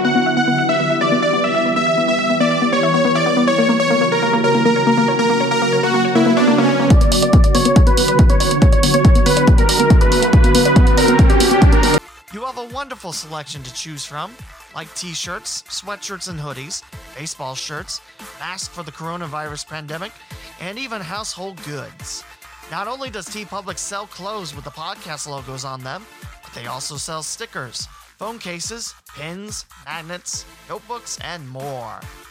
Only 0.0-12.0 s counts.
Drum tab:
HH |----------------|----------------|----------------|----------------|
BD |----------------|----------------|----------------|----------------|

HH |xxoxxxoxxxoxxxox|xxoxxxoxxxoxxxox|xxoxxxoxxxoxxxox|
BD |o---o---o---o---|o---o---o---o---|o---o---o---o---|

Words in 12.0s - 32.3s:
You have a wonderful selection to choose from, like t shirts, sweatshirts, and hoodies, baseball shirts, masks for the coronavirus pandemic, and even household goods. Not only does T TeePublic sell clothes with the podcast logos on them, but they also sell stickers, phone cases, pins, magnets, notebooks, and more.